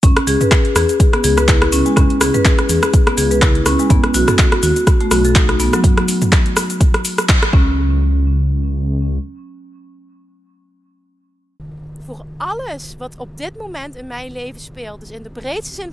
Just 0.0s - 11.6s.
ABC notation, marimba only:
X:1
M:4/4
L:1/16
Q:"Swing 16ths" 1/4=124
K:C#m
V:1 name="Marimba"
C z G B G z G z2 B, G B E z C G, | C z G B G z G z2 B, G B E z C G, | B, z F A F z F z2 A, F A D z B, F, | z12 z2 C2- |
C2 z12 z2 | z16 |]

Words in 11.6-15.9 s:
voor alles wat op dit moment in mijn leven speelt, dus in de breedste zin